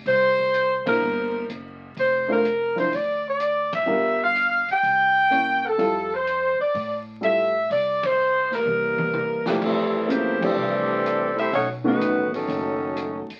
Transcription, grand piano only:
X:1
M:4/4
L:1/8
Q:"Swing" 1/4=126
K:F
V:1 name="Grand piano"
z3 [B,DEc]3 z2 | z [A,DFc] z [F,DEc] z4 | [G,DFB] z4 z [B,_DE_d] z | [G,EFA] z4 z [G,EFA] z |
z6 z [F,A,EG]- | [F,A,EG]2 [_G,B,_DF_A] [F,=A,CE=G]2 z3 | z [^D,A,=B,^C^F]3 z4 |]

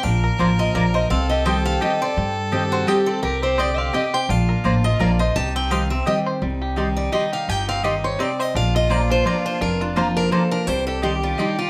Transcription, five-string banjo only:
X:1
M:3/4
L:1/8
Q:"Swing" 1/4=169
K:Cdor
V:1 name="Five-string banjo"
D B c F B c | C G c G G c | G2 G c G C | G C c C G c |
D B c F B c | G C c C G c | G, G G G, G G | G C G c C c |
D F c D c D | D F c D c D | G, G G G, G G |]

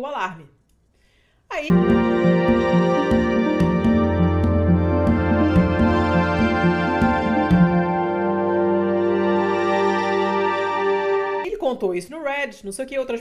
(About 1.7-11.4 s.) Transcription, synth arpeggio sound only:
X:1
M:4/4
L:1/16
Q:"Swing 16ths" 1/4=123
K:Gm
V:1 name="Synth arpeggio sound"
z4 F, z B, z F, z D z2 B, E F, | z4 F, z A, z F, z C z2 A, E F, | z4 F, z A, z F, z C z2 A, E F, | F,2 z12 z2 |
z16 |]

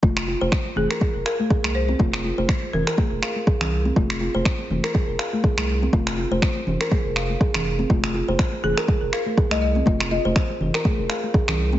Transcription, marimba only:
X:1
M:4/4
L:1/16
Q:"Swing 16ths" 1/4=122
K:Fm
V:1 name="Marimba"
z6 A2 z2 B2 z2 c2 | z6 B6 z4 | z16 | z16 |
z6 A2 z2 B2 z e e z | z2 e6 z8 |]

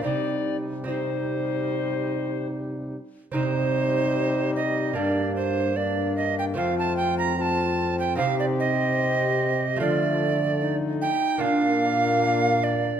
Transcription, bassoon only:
X:1
M:4/4
L:1/8
Q:1/4=74
K:Cdor
V:1 name="Bassoon"
G,2 G,4- G, z | G,4 B,2 B,2 | C2 C2 C4 | A,3 z B,4 |]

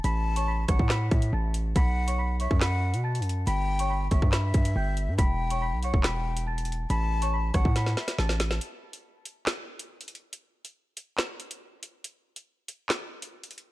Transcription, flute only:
X:1
M:4/4
L:1/8
Q:1/4=140
K:Amix
V:1 name="Flute"
a3 f2 e z2 | f3 e f2 z2 | g3 e e4 | g3 f g2 z2 |
a3 f2 e z2 | z8 | z8 | z8 |]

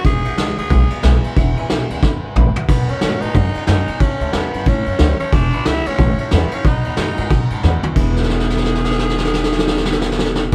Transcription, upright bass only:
X:1
M:4/4
L:1/8
Q:"Swing" 1/4=182
K:Emix
V:1 name="Upright bass" clef=bass
E,,, A,,, C,, D,, B,,, z B,,, z | E,,, A,,, B,,, C,, E,, C,, A,,, z | B,,, E,, G,, A,, F,, z F,, z | A,,, D,, E,, F,, A,, F,, D,, z |
E,,, A,,, C,, D,, A,,, z E,, z | B,,, E,, F,, G,, B,, G,, E,, z | E,,,8- | E,,,8 |]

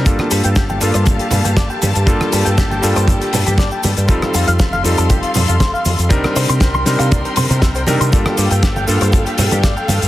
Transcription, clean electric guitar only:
X:1
M:4/4
L:1/16
Q:1/4=119
K:Gm
V:1 name="Clean electric guitar"
z2 G g G g z c A G G, G d g G z | z2 G g G g z c A G G, G d g G z | z2 F f F f z A G F F, F c f F z | z2 c c' c c' z f d c c' c C c C c' |
d z G g G g z c A G G, G d g G z |]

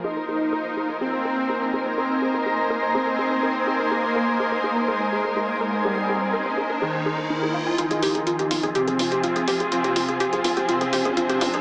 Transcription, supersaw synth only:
X:1
M:4/4
L:1/8
Q:1/4=124
K:Fm
V:1 name="Supersaw synth"
E4 C4 | C2 z2 C2 C2 | B,4 A,4 | G,2 z2 E,2 E,2 |
[E,E]4 [C,C]4 | [C,C]2 z2 [C,C]2 [C,C]2 |]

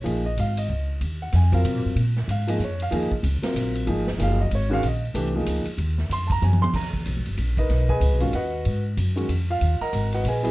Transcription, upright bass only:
X:1
M:3/4
L:1/8
Q:"Swing" 1/4=188
K:Ebdor
V:1 name="Upright bass" clef=bass
B,,,2 A,,,2 D,,2 | E,,2 F,,2 (3C, B,, A,, | B,,2 A,,2 F,,2 | E,, z D,, z B,,,2 |
A,,,2 G,,,2 A,,,2 | B,,,2 C,,2 D,, z | E,,2 F,,2 G,,2 | [K:G#dor] D,,2 (3B,,, G,,, F,,, A,,,2 |
B,,,2 (3C,, B,,, G,,, D,,2 | G,,2 F,,2 E,,2 | D,, z G,,,2 A,,,2 |]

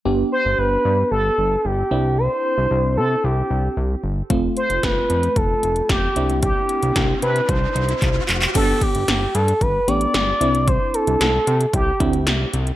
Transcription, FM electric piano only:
X:1
M:4/4
L:1/8
Q:1/4=113
K:C
V:1 name="FM electric piano"
[B,DG]6- [B,DG] [CDE]- | [CDE]6- [CDE] z | [A,CF]6- [A,CF] [CDE]- | [CDE]6- [CDE] z |
[B,DG]2 z3 [B,DG]2 [CDE]- | [CDE]2 z3 [CDE]2 z |]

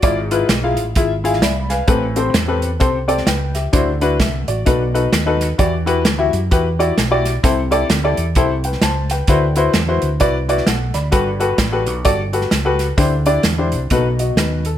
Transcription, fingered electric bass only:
X:1
M:4/4
L:1/8
Q:"Swing" 1/4=130
K:Em
V:1 name="Fingered electric bass" clef=bass
^G,,,2 B,,, A,,, G,,,2 C,,2 | A,,,2 E,,2 C,,2 ^C,,2 | D,,2 C,, A,,, B,,,2 ^D,,2 | E,,2 D,, F,, E,,2 B,,,2 |
C,,2 D,, E,, C,,2 ^C,,2 | D,,2 E,, D,, C,,2 B,,, D,, | G,,,2 A,,, B,,, G,,,2 ^C,,2 | D,,2 E,, C,, B,,,2 ^D,,2 |]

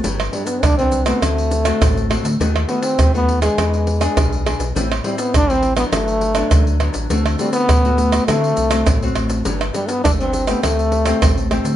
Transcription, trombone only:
X:1
M:4/4
L:1/16
Q:1/4=102
K:G
V:1 name="Trombone"
z2 G, B, D C2 B, A,6 z2 | z2 B, C2 B,2 _A,6- A, z2 | z2 G, B, D C2 B, A,6 z2 | z2 G, B,4- B, A,6 z2 |
z2 G, B, D C2 B, A,6 z2 |]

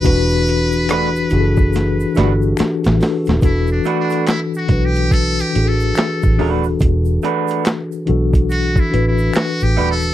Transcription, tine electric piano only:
X:1
M:4/4
L:1/8
Q:"Swing 16ths" 1/4=71
K:Em
V:1 name="Tine electric piano"
[E,DFB]2 z [E,DF^GA]2 [E,DF=GA]2 [E,DFA] | [E,DFA]2 z [E,DFB]2 [E,DF^GA]2 [E,DFA]- | [E,DFA]2 z [E,DFA]2 [E,DFB]2 z |]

